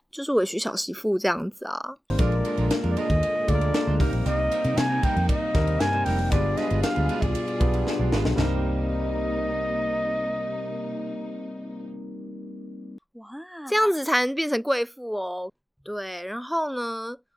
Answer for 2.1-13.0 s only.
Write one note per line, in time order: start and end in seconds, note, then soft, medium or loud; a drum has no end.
2.10 2.22 G3 medium
2.10 2.19 A#3 medium
2.10 2.21 C4 medium
2.10 2.21 D#4 medium
2.10 2.20 A#4 medium
2.10 2.22 C5 medium
2.18 2.41 A#1 loud
2.18 3.98 A#2 medium
2.18 3.98 D3 medium
2.18 2.96 G#3 medium
2.18 3.98 G#3 medium
2.18 2.33 G#3 medium
2.18 2.96 A#3 medium
2.18 2.97 D4 medium
2.18 2.33 D4 medium
2.18 2.97 F4 medium
2.18 2.33 F4 medium
2.18 2.97 A#4 medium
2.18 2.33 A#4 medium
2.18 2.71 D5 medium
2.18 kick loud
2.18 hi-hat pedal medium
2.18 ride medium
2.32 ride soft
2.45 2.56 G#3 medium
2.45 2.56 D4 medium
2.45 2.56 F4 medium
2.45 2.56 A#4 medium
2.45 ride medium
2.57 2.69 A#1 loud
2.57 2.69 G#3 medium
2.57 2.69 D4 medium
2.57 2.69 F4 medium
2.57 2.69 A#4 medium
2.57 ride soft
2.70 snare loud
2.70 ride medium
2.84 2.95 F2 medium
2.84 2.95 G#3 soft
2.84 2.95 D4 medium
2.84 2.94 F4 medium
2.84 2.94 A#4 medium
2.84 ride soft
2.91 3.00 D5 medium
2.97 3.10 G#3 loud
2.97 3.09 D4 medium
2.97 3.09 F4 medium
2.97 3.09 A#4 medium
2.97 3.51 D#5 loud
2.97 ride medium
3.10 3.20 D#2 loud
3.10 muted clean electric guitar stroke soft
3.10 kick medium
3.10 ride soft
3.22 muted clean electric guitar stroke soft
3.22 ride medium
3.35 muted clean electric guitar stroke soft
3.47 3.70 D2 medium
3.47 3.99 G#3 medium
3.47 3.99 A#3 medium
3.47 4.00 D4 medium
3.47 4.00 F4 medium
3.47 3.55 A4 medium
3.47 4.01 D5 loud
3.47 kick loud
3.47 ride medium
3.55 4.00 A#4 medium
3.61 muted clean electric guitar stroke medium
3.61 ride soft
3.74 snare loud
3.74 ride medium
3.87 3.98 D2 medium
3.87 3.98 G#3 medium
3.87 3.98 D4 medium
3.87 3.98 F4 medium
3.87 3.98 C5 medium
3.99 4.11 C2 medium
3.99 6.30 C3 medium
3.99 4.82 G3 medium
3.99 4.13 G3 medium
3.99 4.82 A#3 medium
3.99 6.30 A#3 medium
3.99 4.83 C4 medium
3.99 4.13 C4 loud
3.99 6.30 D#4 medium
3.99 4.83 D#4 medium
3.99 4.12 D#4 loud
3.99 4.83 A#4 loud
3.99 4.12 A#4 loud
3.99 kick loud
3.99 open hi-hat medium
3.99 ride medium
4.13 4.24 A#1 medium
4.13 muted clean electric guitar stroke soft
4.13 ride soft
4.26 4.47 C2 loud
4.26 4.39 G3 medium
4.26 4.40 C4 medium
4.26 4.40 D#4 medium
4.26 4.40 A#4 medium
4.26 4.79 D#5 loud
4.26 hi-hat pedal medium
4.26 ride medium
4.51 4.62 G3 medium
4.51 4.62 C4 medium
4.51 4.63 D#4 medium
4.51 4.63 A#4 medium
4.51 ride medium
4.64 4.75 C3 loud
4.64 4.76 G3 medium
4.64 4.75 C4 medium
4.64 4.75 D#4 medium
4.64 4.75 A#4 medium
4.64 ride soft
4.77 4.99 C3 loud
4.77 5.06 G#5 loud
4.77 muted clean electric guitar stroke soft
4.77 snare loud
4.77 ride medium
4.90 5.01 G3 medium
4.90 5.01 C4 medium
4.90 5.01 D#4 medium
4.90 5.01 A#4 medium
5.03 5.16 G3 medium
5.03 5.15 C4 loud
5.03 5.15 D#4 medium
5.03 5.15 A#4 loud
5.03 5.29 G5 loud
5.03 kick loud
5.03 ride medium
5.16 5.27 F2 loud
5.16 muted clean electric guitar stroke soft
5.16 ride soft
5.29 5.82 D#5 loud
5.29 muted clean electric guitar stroke soft
5.29 kick loud
5.29 ride medium
5.42 muted clean electric guitar stroke medium
5.54 5.76 D#2 medium
5.54 6.12 G3 medium
5.54 6.13 A#3 medium
5.54 6.13 C4 medium
5.54 6.13 D#4 medium
5.54 6.13 A#4 medium
5.54 kick loud
5.54 snare soft
5.54 ride medium
5.67 muted clean electric guitar stroke medium
5.67 ride medium
5.80 6.02 G2 loud
5.80 6.07 G#5 loud
5.80 snare loud
5.80 ride medium
5.93 6.04 G3 medium
5.93 6.04 C4 medium
5.93 6.04 D#4 medium
5.93 6.04 C5 medium
5.93 ride soft
6.05 6.32 F1 loud
6.05 6.20 G3 loud
6.05 6.19 C4 medium
6.05 6.18 D#4 loud
6.05 6.18 A#4 loud
6.05 6.33 G5 loud
6.05 open hi-hat medium
6.05 ride medium
6.19 muted clean electric guitar stroke soft
6.19 ride soft
6.31 6.53 G1 loud
6.31 8.36 B2 medium
6.31 7.09 G3 medium
6.31 6.45 G#3 medium
6.31 7.09 B3 medium
6.31 7.09 D4 medium
6.31 6.46 D4 medium
6.31 8.36 F4 medium
6.31 7.09 F4 medium
6.31 6.46 F4 medium
6.31 8.36 G#4 medium
6.31 7.10 G#4 medium
6.31 6.46 B4 medium
6.31 6.59 D5 loud
6.31 kick loud
6.31 hi-hat pedal medium
6.31 ride medium
6.57 6.68 G#3 medium
6.57 6.68 D4 medium
6.57 6.69 F4 medium
6.57 6.69 B4 medium
6.57 6.83 D#5 loud
6.57 snare soft
6.57 ride medium
6.70 6.82 G1 medium
6.70 6.82 G#3 medium
6.70 6.82 D4 medium
6.70 6.81 F4 medium
6.70 6.81 B4 medium
6.70 ride soft
6.83 7.23 F5 loud
6.83 muted clean electric guitar stroke soft
6.83 snare loud
6.83 ride medium
6.96 7.07 D2 medium
6.96 7.07 G#3 medium
6.96 7.07 D4 medium
6.96 7.07 F4 medium
6.96 7.07 B4 medium
6.96 ride soft
7.09 7.23 G#3 loud
7.09 7.22 D4 medium
7.09 7.21 F4 loud
7.09 7.21 B4 loud
7.09 ride medium
7.22 7.33 C2 medium
7.22 8.12 D5 medium
7.22 muted clean electric guitar stroke soft
7.22 kick medium
7.22 ride soft
7.35 muted clean electric guitar stroke soft
7.35 ride medium
7.48 muted clean electric guitar stroke soft
7.48 ride soft
7.60 7.82 B1 medium
7.60 8.18 G3 medium
7.60 8.19 B3 medium
7.60 8.18 D4 medium
7.60 8.19 F4 medium
7.60 8.19 G#4 medium
7.60 kick loud
7.60 ride medium
7.74 muted clean electric guitar stroke medium
7.74 ride medium
7.86 muted clean electric guitar stroke soft
7.86 snare medium
7.99 8.10 B1 medium
7.99 8.11 G#3 medium
7.99 8.10 D4 medium
7.99 8.10 F4 medium
7.99 8.10 D5 medium
8.12 8.23 G#1 medium
8.12 8.26 G#3 medium
8.12 8.25 D4 medium
8.12 8.25 F4 loud
8.12 8.24 B4 loud
8.12 snare loud
8.25 8.36 B1 medium
8.25 muted clean electric guitar stroke soft
8.25 snare loud
8.36 11.84 C2 loud
8.36 11.85 C3 medium
8.36 11.82 G3 medium
8.36 11.87 A#3 medium
8.36 11.83 A#3 medium
8.36 11.84 A#3 medium
8.36 11.85 C4 medium
8.36 11.89 D#4 medium
8.36 11.85 D#4 medium
8.36 11.86 D#4 medium
8.36 11.85 D#5 loud
8.36 snare loud
8.36 floor tom loud
8.36 china medium
8.40 11.90 G4 medium
8.40 11.87 A#4 loud
8.40 11.92 C5 medium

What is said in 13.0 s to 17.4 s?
哇，这样子才能变成贵妇哦。对，然后呢，